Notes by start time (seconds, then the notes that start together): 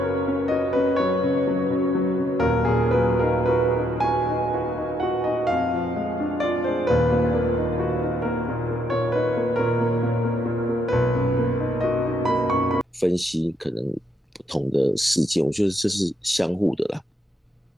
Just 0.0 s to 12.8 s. Already playing: F#1 F#2 C#3 F#3 C#4 F#4 A#4 B4 C#5 D#5
0.03 A#4
0.28 C#4
0.48 F#4 D#5
0.73 C#4 B4
0.96 F#3 C#5
1.23 C#3
1.47 F#3
1.70 C#3
1.95 F#3
2.19 C#3
2.40 D#1 D#2 A#4
2.65 A#2 G#4
2.91 F#3 B4
3.19 D#4 A#4
3.46 F#4 B4
3.76 D#4
4.00 F#4 G#5
4.30 D#4
4.54 F#4
4.78 D#4
5.00 F#4 F#5
5.24 D#4 D#5
5.47 F2 F5
5.74 F3
5.96 G#3
6.20 D4
6.40 F4 D5
6.64 G#4 C5
6.87 D#1 D#2 B4
7.12 A#2
7.34 A#3
7.58 D#4
7.79 F#4
8.03 D#4
8.22 A#3 A#4
8.49 A#2
8.70 A#3
8.90 A#2 C#5
9.12 D#4 B4
9.37 A#3
9.56 A#2 A#4
9.80 A#3
10.03 A#2
10.25 A#3
10.45 A#2
10.69 A#3
10.88 B1 B4
11.15 F#2
11.38 A#3
11.60 D#4
11.81 F#4 D#5
12.07 D#4
12.25 A#3 B5
12.50 F#2 C#6
12.71 A#3 B5